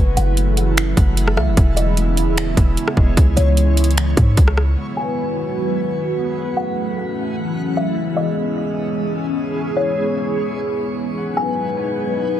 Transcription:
0.00 0.16 F#1 loud
0.00 1.56 C#3 medium
0.00 4.73 E3 medium
0.00 1.56 F#3 medium
0.00 1.56 A3 medium
0.00 2.48 B3 medium
0.00 3.14 E4 medium
0.00 4.73 E4 medium
0.00 1.56 A4 loud
0.00 1.82 B4 medium
0.00 0.37 F#5 medium
0.17 0.94 F#1 loud
0.17 1.33 F#5 medium
0.17 closed hi-hat medium
0.37 0.97 F#5 medium
0.37 closed hi-hat medium
0.57 closed hi-hat medium
0.77 1.37 A5 loud
0.77 finger snap loud
0.77 closed hi-hat medium
0.97 1.39 F#1 loud
0.97 2.58 F#5 medium
0.97 kick loud
0.97 closed hi-hat medium
1.17 closed hi-hat medium
1.28 cross-stick loud
1.37 1.49 C#2 medium
1.37 1.56 E5 medium
1.37 1.63 A5 medium
1.37 cross-stick loud
1.47 1.57 F#1 loud
1.57 2.29 E1 loud
1.57 3.16 C#3 medium
1.57 3.16 G#3 medium
1.57 4.74 G#3 medium
1.57 4.74 B3 medium
1.57 3.16 C#5 loud
1.57 2.17 G#5 loud
1.57 kick loud
1.57 closed hi-hat medium
1.77 4.39 E4 medium
1.77 2.73 D#5 medium
1.77 closed hi-hat medium
1.97 2.56 G#3 medium
1.97 closed hi-hat medium
2.17 2.77 G#5 medium
2.17 closed hi-hat medium
2.27 2.56 D#1 loud
2.37 3.57 C#5 loud
2.37 finger snap loud
2.37 closed hi-hat medium
2.57 2.76 E1 loud
2.57 3.22 G#3 medium
2.57 kick loud
2.57 closed hi-hat medium
2.77 4.27 G#5 loud
2.77 closed hi-hat medium
2.88 cross-stick loud
2.97 3.16 E1 loud
2.97 4.70 E5 medium
2.97 kick loud
3.17 3.36 C#2 loud
3.17 4.76 C#3 medium
3.17 4.76 B3 medium
3.17 4.76 E4 medium
3.17 4.76 C#5 medium
3.17 kick loud
3.17 closed hi-hat medium
3.37 4.14 C#2 loud
3.37 4.73 C#5 medium
3.37 closed hi-hat medium
3.57 4.16 C#5 medium
3.57 closed hi-hat medium
3.77 closed hi-hat medium
3.84 closed hi-hat medium
3.91 closed hi-hat soft
3.98 4.57 B5 loud
3.98 finger snap loud
3.98 closed hi-hat medium
4.17 4.36 G#2 loud
4.17 6.08 C#5 medium
4.17 kick loud
4.17 closed hi-hat medium
4.37 4.76 C#2 loud
4.37 kick medium
4.37 closed hi-hat medium
4.48 cross-stick loud
4.57 5.93 B5 medium
4.57 cross-stick loud
4.77 6.36 D#3 medium
4.77 7.94 F#3 medium
4.77 6.36 G#3 medium
4.77 6.36 B3 medium
4.77 7.94 F#4 medium
4.77 6.36 G#4 medium
4.77 7.94 F#5 medium
4.77 5.36 F#5 loud
4.97 5.57 B4 medium
4.97 5.93 G#5 medium
5.17 5.77 B3 medium
5.37 5.97 F#5 medium
5.57 6.17 B4 loud
5.77 8.88 B3 medium
5.97 6.77 F#5 medium
6.18 8.22 B4 medium
6.37 11.13 E3 medium
6.37 7.96 A3 medium
6.37 11.13 C#4 medium
6.37 7.96 E4 medium
6.37 7.96 A4 medium
6.57 7.73 F#5 medium
6.78 7.37 F#5 medium
7.18 7.77 A5 loud
7.37 8.98 F#5 medium
7.77 7.96 E5 medium
7.77 8.03 A5 medium
7.97 12.39 G#3 medium
7.97 12.39 B3 medium
7.97 11.14 C#4 medium
7.97 11.14 E4 medium
7.97 9.56 G#4 medium
7.97 12.39 G#4 medium
7.97 8.57 G#5 loud
8.17 10.79 E4 medium
8.17 9.13 D#5 medium
8.37 8.96 G#3 medium
8.57 9.17 G#5 medium
8.77 9.97 C#5 loud
8.97 9.62 G#3 medium
9.17 10.67 G#5 medium
9.37 11.10 E5 medium
9.57 11.16 B4 medium
9.77 11.13 C#5 medium
9.97 10.56 C#5 medium
10.38 10.97 B5 loud
10.57 12.39 C#5 medium
10.98 12.33 B5 medium
11.17 12.39 F#3 medium
11.17 12.39 B3 medium
11.17 12.39 D#4 medium
11.17 12.39 G#4 medium
11.17 12.39 F#5 medium
11.17 11.77 F#5 loud
11.37 11.97 B4 medium
11.37 12.33 G#5 medium
11.57 12.17 B3 medium
11.77 12.37 F#5 medium
11.97 12.39 B4 loud
12.17 12.39 B3 medium

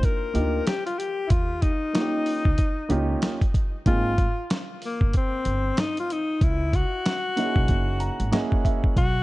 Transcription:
0.00 0.30 A#3 medium
0.00 0.30 D4 medium
0.00 0.30 D#4 medium
0.00 0.30 F4 medium
0.00 0.31 G4 medium
0.00 kick medium
0.00 closed hi-hat medium
0.05 0.69 A#4 loud
0.34 0.59 D2 medium
0.34 0.59 A#3 medium
0.34 0.59 D4 medium
0.34 0.59 D#4 medium
0.34 0.59 F4 medium
0.34 0.59 G4 medium
0.34 closed hi-hat medium
0.67 0.85 G4 loud
0.67 snare loud
0.67 closed hi-hat medium
0.86 1.00 F4 loud
0.86 closed hi-hat soft
0.98 1.29 G4 medium
0.98 closed hi-hat medium
1.27 1.69 D#2 loud
1.27 1.31 E4 medium
1.27 1.63 F4 medium
1.27 kick loud
1.27 closed hi-hat loud
1.62 3.54 D#4 medium
1.62 kick medium
1.62 closed hi-hat medium
1.93 2.41 A#3 medium
1.93 2.41 C#4 medium
1.93 2.42 D#4 medium
1.93 2.42 F4 medium
1.93 2.02 F#4 medium
1.93 snare medium
1.93 closed hi-hat medium
2.01 2.45 G4 medium
2.26 open hi-hat soft
2.45 2.55 C#2 medium
2.45 kick medium
2.58 kick medium
2.58 closed hi-hat medium
2.89 3.14 C#2 medium
2.89 3.37 A#3 medium
2.89 3.37 C#4 medium
2.89 3.37 D#4 medium
2.89 3.38 F4 medium
2.89 3.38 G4 medium
2.89 closed hi-hat medium
3.22 snare medium
3.22 closed hi-hat medium
3.41 kick medium
3.41 closed hi-hat medium
3.54 kick medium
3.54 closed hi-hat medium
3.86 4.25 G#1 medium
3.86 4.10 A#3 medium
3.86 4.10 C4 medium
3.86 4.11 D#4 medium
3.86 4.11 F4 medium
3.86 4.46 F4 loud
3.86 4.11 G#4 medium
3.86 kick loud
3.86 closed hi-hat medium
4.18 kick medium
4.18 closed hi-hat medium
4.50 snare loud
4.50 closed hi-hat medium
4.82 5.13 A#3 medium
4.82 open hi-hat medium
5.01 5.11 G1 medium
5.01 kick medium
5.13 5.82 C4 loud
5.13 kick medium
5.13 closed hi-hat medium
5.45 5.70 G1 medium
5.45 closed hi-hat medium
5.77 5.98 D#4 medium
5.77 snare loud
5.77 closed hi-hat medium
5.97 6.14 F4 loud
5.97 closed hi-hat soft
6.10 6.45 D#4 medium
6.10 closed hi-hat medium
6.41 6.80 C#2 loud
6.41 6.77 E4 loud
6.41 kick loud
6.41 closed hi-hat medium
6.73 8.66 F#4 loud
6.73 kick medium
6.73 closed hi-hat medium
7.06 snare loud
7.06 closed hi-hat medium
7.36 8.27 A#3 medium
7.36 8.28 C#4 medium
7.36 8.28 D#4 medium
7.36 8.28 E4 medium
7.36 7.45 F#4 medium
7.36 snare soft
7.36 closed hi-hat medium
7.45 8.32 G#4 medium
7.56 7.66 B1 medium
7.56 kick medium
7.68 8.08 F#1 medium
7.68 kick medium
7.68 closed hi-hat medium
8.00 8.30 A#5 medium
8.00 closed hi-hat medium
8.20 8.29 G#1 medium
8.20 closed hi-hat medium
8.32 8.96 A#3 medium
8.32 8.96 C#4 medium
8.32 8.97 E4 medium
8.32 8.97 G#4 medium
8.32 8.96 D#5 medium
8.32 8.62 F#5 medium
8.32 snare loud
8.32 closed hi-hat medium
8.52 kick medium
8.64 8.94 E5 medium
8.64 kick medium
8.64 closed hi-hat medium
8.84 kick medium
8.96 9.23 B1 medium
8.96 9.23 F#4 loud
8.96 kick loud
8.96 closed hi-hat medium

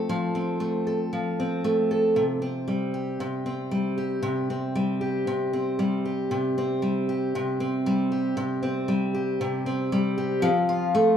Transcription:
0.00 0.59 A3 medium
0.00 0.35 C4 soft
0.00 0.86 A4 soft
0.09 1.12 F3 medium
0.35 1.39 C4 soft
0.60 1.63 A3 soft
0.87 1.90 A4 soft
1.13 2.71 F3 medium
1.40 2.41 C4 soft
1.64 2.22 A3 medium
1.91 2.22 A4 soft
2.16 3.19 C3 medium
2.42 3.45 C4 soft
2.68 3.70 G3 soft
2.94 3.96 G4 soft
3.20 4.21 C3 medium
3.46 4.50 C4 soft
3.71 4.74 G3 medium
3.98 5.00 G4 soft
4.23 5.26 C3 medium
4.50 5.53 C4 soft
4.75 5.78 G3 medium
5.01 6.04 G4 soft
5.27 6.30 C3 medium
5.53 6.57 C4 soft
5.79 6.81 G3 medium
6.05 7.08 G4 soft
6.31 7.34 C3 medium
6.58 7.60 C4 soft
6.82 7.85 G3 soft
7.09 8.10 G4 soft
7.35 8.36 C3 medium
7.60 8.62 C4 medium
7.86 8.87 G3 medium
8.12 9.13 G4 soft
8.37 9.40 C3 medium
8.63 9.66 C4 soft
8.88 9.91 G3 medium
9.14 10.16 G4 soft
9.41 10.49 C3 medium
9.66 11.17 C4 medium
9.92 10.49 G3 medium
10.18 10.49 G4 soft
10.40 11.17 F3 medium
10.40 11.17 C4 medium
10.40 11.17 F4 medium
10.40 11.17 A4 medium
10.45 11.17 F5 medium
10.69 11.17 F4 medium
10.95 11.17 A3 medium

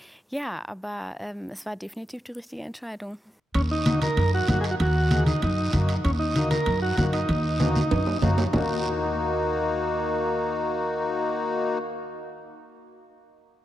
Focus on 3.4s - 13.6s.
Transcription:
3.54 4.05 D#2 medium
3.54 3.62 C#4 medium
3.54 high timbale medium
3.54 long guiro medium
3.71 4.00 D#4 medium
3.86 4.08 A#3 medium
3.86 4.08 D#4 medium
3.86 4.08 F#4 medium
3.86 high conga medium
3.86 high timbale medium
3.86 short guiro medium
4.02 4.31 A#4 loud
4.02 high conga medium
4.02 high timbale medium
4.02 short guiro medium
4.17 4.42 F#2 medium
4.17 high timbale medium
4.17 long guiro medium
4.34 4.48 F#4 medium
4.48 4.74 F#2 medium
4.48 4.70 A#3 medium
4.48 4.70 D#4 medium
4.48 4.71 F#4 medium
4.48 4.59 F#4 medium
4.48 high conga medium
4.48 high timbale medium
4.48 short guiro medium
4.61 4.65 G#4 medium
4.61 high timbale medium
4.61 short guiro medium
4.71 4.75 F#4 medium
4.80 5.30 D#2 loud
4.80 5.24 F#4 medium
4.80 high timbale medium
4.80 long guiro medium
5.11 5.33 A#3 medium
5.11 5.33 D#4 medium
5.11 5.33 G#4 medium
5.11 high conga medium
5.11 high timbale medium
5.11 short guiro medium
5.26 5.42 D#4 medium
5.26 high conga medium
5.26 high timbale medium
5.26 short guiro medium
5.42 5.67 F#2 medium
5.42 5.72 D#4 medium
5.42 high timbale medium
5.42 long guiro medium
5.73 5.98 F#2 medium
5.73 5.95 A#3 medium
5.73 5.95 D#4 medium
5.73 5.95 F#4 medium
5.73 high conga medium
5.73 high timbale medium
5.73 short guiro medium
5.89 high timbale medium
5.89 short guiro medium
6.04 6.54 D#2 loud
6.04 6.11 C#4 medium
6.04 high timbale medium
6.04 long guiro medium
6.19 6.49 D#4 medium
6.35 6.57 A#3 medium
6.35 6.57 D#4 medium
6.35 6.58 F#4 medium
6.35 high conga medium
6.35 high timbale medium
6.35 short guiro medium
6.51 6.80 A#4 loud
6.51 high conga medium
6.51 high timbale medium
6.51 short guiro medium
6.66 6.92 F#2 medium
6.66 high timbale medium
6.66 long guiro medium
6.82 6.97 F#4 medium
6.97 7.23 F#2 medium
6.97 7.19 A#3 medium
6.97 7.20 D#4 medium
6.97 7.05 F#4 medium
6.97 7.20 F#4 medium
6.97 high conga medium
6.97 high timbale medium
6.97 short guiro medium
7.13 8.18 D#4 medium
7.13 high timbale medium
7.13 short guiro medium
7.29 7.79 D#2 loud
7.29 high timbale medium
7.29 long guiro medium
7.59 7.81 A#3 medium
7.59 7.82 D#4 medium
7.59 7.82 F#4 medium
7.59 high conga medium
7.59 high timbale medium
7.59 short guiro medium
7.75 high conga medium
7.75 short guiro medium
7.91 8.16 F#2 medium
7.91 high timbale medium
7.91 long guiro medium
8.07 low timbale medium
8.22 8.47 F#2 medium
8.22 8.44 A#3 medium
8.22 8.44 D#4 medium
8.22 8.44 F#4 loud
8.22 high conga medium
8.22 low timbale medium
8.22 short guiro medium
8.38 low timbale medium
8.38 short guiro medium
8.53 12.49 D#2 medium
8.53 11.79 A#3 medium
8.53 11.78 D#4 medium
8.53 11.79 F#4 medium
8.53 low conga medium
8.53 low timbale medium
8.53 long guiro medium

